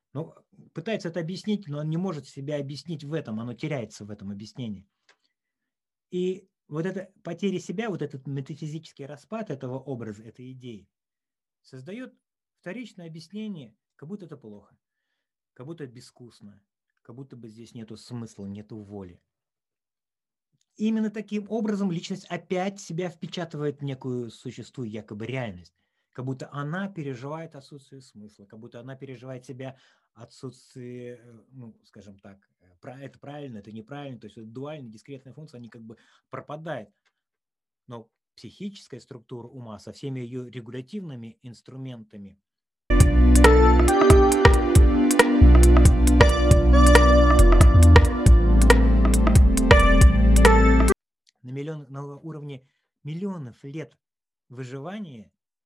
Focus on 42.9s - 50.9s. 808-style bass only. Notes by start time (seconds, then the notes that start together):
43.00 B1
45.41 B1
46.51 B1
47.39 F1
47.61 A1
47.74 E2
48.26 A1
49.36 E1
49.79 E1
50.01 A1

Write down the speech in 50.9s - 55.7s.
на, миллион, на уровне миллионов лет выживания